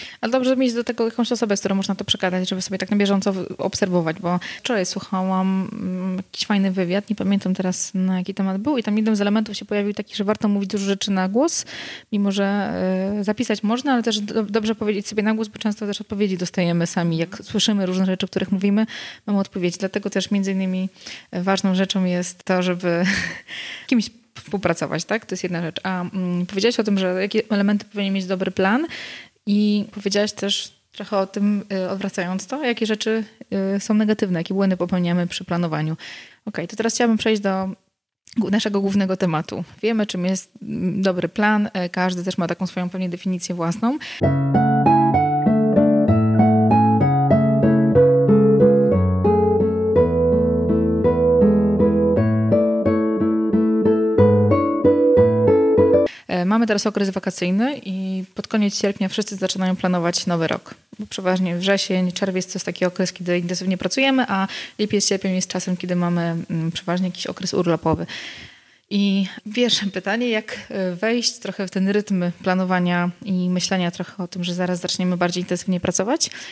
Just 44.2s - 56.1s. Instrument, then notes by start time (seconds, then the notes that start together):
nylon-string guitar
44.23 C#3 E5
44.54 A3 F#5
44.85 A3 E4 G#5
45.14 D3 F#5
45.46 A3 E5
45.76 A3 D4 D5
46.08 A2 E5
46.39 A3 F#5
46.70 A3 C#4 G#5
47.00 C#3 F#5
47.30 A3 E5
47.62 A3 E4 C#5
47.95 C#3 B4
48.28 G#3 A4
48.60 G#3 F4 B4
48.91 F#2 C#5
49.24 A3 G#4
49.60 A3 C#4 A4
49.96 E2 B4
50.32 A3
50.69 A3 E4
51.04 E2 B4
51.41 G#3 A4
51.79 G#3 E4 B4
52.16 A2 C#5
52.51 A3 E4 D5
52.85 A3 E4 C#5
53.20 A3 E4
53.53 A3 E4
53.85 A3 E4 A4
54.18 G#2 B4
54.50 D4 E4 C#5
54.84 D4 E4 B4
55.17 A2 B4
55.47 C#4 E4 A4
55.77 C#4 E4 B4
55.93 D5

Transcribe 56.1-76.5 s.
E, mamy teraz okres wakacyjny i pod koniec sierpnia wszyscy zaczynają planować nowy rok. Bo przeważnie wrzesień, czerwiec to jest taki okres, kiedy intensywnie pracujemy, a lipiec, sierpień jest czasem, kiedy mamy mm, przeważnie jakiś okres urlopowy. I pierwsze pytanie, jak e, wejść trochę w ten rytm planowania i myślenia trochę o tym, że zaraz zaczniemy bardziej intensywnie pracować.